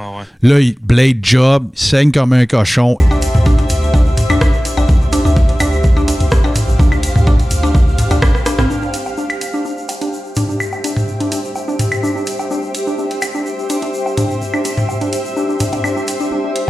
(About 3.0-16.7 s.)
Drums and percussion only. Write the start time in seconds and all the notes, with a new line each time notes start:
3.11 low woodblock, shaker
3.22 closed hi-hat, shaker
3.34 mid tom, shaker
3.46 kick, shaker
3.58 closed hi-hat, shaker
3.69 closed hi-hat, shaker
3.83 shaker
3.94 kick, low woodblock, shaker
4.05 shaker
4.17 closed hi-hat, mid tom, shaker
4.30 closed hi-hat, high woodblock, shaker
4.41 kick, cross-stick, shaker
4.53 shaker
4.65 closed hi-hat, shaker
4.77 low woodblock, shaker
4.88 kick, shaker
5.01 shaker
5.12 closed hi-hat, shaker
5.26 shaker
5.36 kick, shaker
5.49 closed hi-hat, shaker
5.60 closed hi-hat, high woodblock, low woodblock, shaker
5.73 shaker
5.84 kick, shaker
5.97 shaker
6.08 closed hi-hat, shaker
6.20 closed hi-hat, shaker
6.31 kick, cross-stick, shaker
6.44 low woodblock, shaker
6.55 closed hi-hat, mid tom, shaker
6.69 shaker
6.79 kick, shaker
6.92 high woodblock, shaker
7.03 closed hi-hat, shaker
7.16 mid tom, shaker
7.27 kick, low woodblock, shaker
7.40 closed hi-hat, shaker
7.51 closed hi-hat, shaker
7.64 shaker
7.75 kick, shaker
7.88 shaker
7.98 closed hi-hat, mid tom, shaker
8.11 closed hi-hat, low woodblock, shaker
8.22 kick, cross-stick, high woodblock, shaker
8.35 cross-stick, shaker
8.46 cross-stick, closed hi-hat, shaker
8.59 cross-stick, mid tom, shaker
8.70 shaker
8.82 shaker
8.94 closed hi-hat, shaker
9.05 low woodblock, shaker
9.17 shaker
9.30 closed hi-hat, high woodblock, shaker
9.41 closed hi-hat, shaker
9.53 shaker
9.65 shaker
9.78 shaker
9.89 closed hi-hat, low woodblock, shaker
10.01 closed hi-hat, shaker
10.13 shaker
10.25 shaker
10.36 closed hi-hat, mid tom, shaker
10.50 shaker
10.60 high woodblock, shaker
10.72 low woodblock, shaker
10.84 closed hi-hat, shaker
10.97 mid tom, shaker
11.08 shaker
11.20 closed hi-hat, shaker
11.32 closed hi-hat, shaker
11.44 shaker
11.55 low woodblock, shaker
11.69 shaker
11.79 closed hi-hat, mid tom, shaker
11.92 closed hi-hat, high woodblock, shaker
12.04 shaker
12.17 shaker
12.26 closed hi-hat, shaker
12.39 low woodblock, shaker
12.51 shaker
12.62 shaker
12.75 closed hi-hat, shaker
12.86 shaker
12.98 shaker
13.10 closed hi-hat, shaker
13.22 closed hi-hat, high woodblock, low woodblock, shaker
13.35 shaker
13.46 shaker
13.59 shaker
13.70 closed hi-hat, shaker
13.82 closed hi-hat, shaker
13.94 shaker
14.06 low woodblock, shaker
14.17 closed hi-hat, mid tom, shaker
14.30 shaker
14.42 shaker
14.53 high woodblock, shaker
14.65 closed hi-hat, shaker
14.77 mid tom, shaker
14.89 low woodblock, shaker
15.01 closed hi-hat, shaker
15.13 closed hi-hat, shaker
15.25 shaker
15.37 shaker
15.49 shaker
15.60 closed hi-hat, mid tom, shaker
15.73 closed hi-hat, low woodblock, shaker
15.84 high woodblock, shaker
15.97 shaker
16.08 closed hi-hat, shaker
16.20 shaker
16.56 closed hi-hat